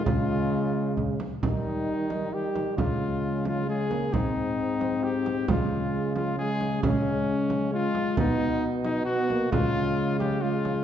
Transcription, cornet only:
\new Staff \with { instrumentName = "Cornet" } { \time 3/4 \key des \lydian \tempo 4 = 133 f'2 r4 | ees'2 g'4 | f'4. f'8 aes'4 | ees'2 g'4 |
f'4. f'8 aes'4 | des'2 f'4 | dis'4. dis'8 fis'4 | f'4. g'8 f'4 | }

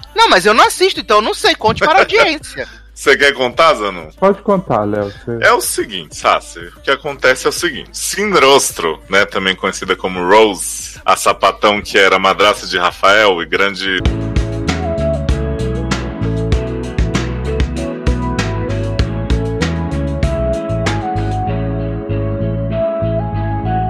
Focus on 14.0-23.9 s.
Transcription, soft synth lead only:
\new Staff \with { instrumentName = "Soft synth lead" } { \time 4/4 \key a \major \tempo 4 = 97 r4 fis''16 e''8 cis''16 a'8. b'8. a'8~ | a'4 r8 a'8 cis''8 b'4 cis''8~ | cis''8 a'8 b'8 cis''8 e''8 e''8 gis''16 fis''8. | cis''4 cis''4 e''8. gis''8. fis''8 | }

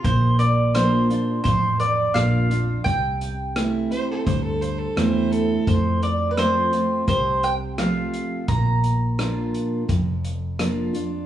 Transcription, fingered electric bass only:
\new Staff \with { instrumentName = "Fingered electric bass" } { \clef bass \time 4/4 \key bes \lydian \tempo 4 = 85 bes,,2 a,,4 bes,,4 | c,2 d,4 e,4 | f,2 c,2 | bes,,2 f,,2 | }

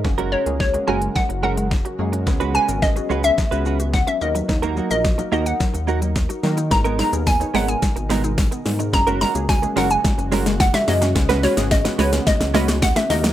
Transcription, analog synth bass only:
\new Staff \with { instrumentName = "Analog synth bass" } { \clef bass \time 4/4 \key cis \dorian \tempo 4 = 108 fis,,8. cis,8. fis,,8 r16 fis,,4~ fis,,16 fis,8 | cis,8. gis,,8. cis,8 r16 cis,4~ cis,16 dis,8 | dis,8. ais,,8. dis,8 r16 dis,4~ dis,16 dis8 | gis,,8. dis,8. gis,,8 r16 gis,,4~ gis,,16 gis,8 |
fis,,8. cis,8. fis,,8 r16 fis,,4~ fis,,16 fis,8 | cis,8. gis,,8. cis,8 r16 cis,4~ cis,16 dis,8 | }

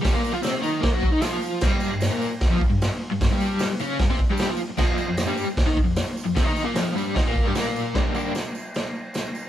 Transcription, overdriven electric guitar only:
\new Staff \with { instrumentName = "Overdriven electric guitar" } { \clef bass \time 4/4 \key g \minor \tempo 4 = 152 <g g'>16 <bes, bes>8 <f f'>16 <c c'>8 <ees ees'>8 <bes bes'>16 <fis fis'>8 <ees ees'>16 <f f'>4 | <g, g>8. g,8 <bes, bes>8 r8 <f, f>16 r16 g,8 r8 g,16~ | g,16 <g, g>4 r16 <cis cis'>8 g,16 <c c'>16 r16 <g, g>8 <f f'>16 r8 | <f, f>8. f,8 <g, g>8 r8 <ees ees'>16 r16 f,8 r8 f,16 |
<c c'>16 <ees ees'>8 <bes, bes>16 <f, f>8 <g, g>8 <ees ees'>16 <bes, bes>8 <g, g>16 <bes, bes>4 | <g, d g bes d' g'>8 <g, d g bes d' g'>8 r2. | }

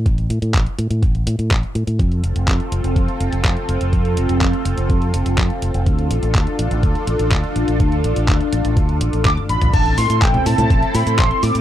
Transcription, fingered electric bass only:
\new Staff \with { instrumentName = "Fingered electric bass" } { \clef bass \time 4/4 \key a \minor \tempo 4 = 124 a,,8 a,16 a,16 a,,16 r16 a,16 a,16 a,,8 a,16 a,16 a,,16 r16 a,16 a,16 | f,8 f,,16 f,,16 f,16 r16 f,,16 f,,16 f,16 r16 f,,16 f,,16 f,16 r16 f,,16 f,,16 | f,8 f,,16 f,,16 f,16 r16 f,,16 f,,16 f,8 f,,16 f,,16 f,16 r16 f,,16 f,,16 | d,8 a,,16 a,,16 d,16 r16 a,,16 a,,16 d,16 r16 a,,16 a,,16 d,16 r16 a,,16 a,,16 |
d,8 a,,16 a,,16 d,16 r16 a,,16 a,,16 d,8 a,,16 a,,16 d,16 r16 a,,16 a,,16 | a,,8 a,16 a,16 a,,16 r16 a,16 a,16 a,,16 r16 a,16 a,16 a,,16 r16 a,16 a,16 | }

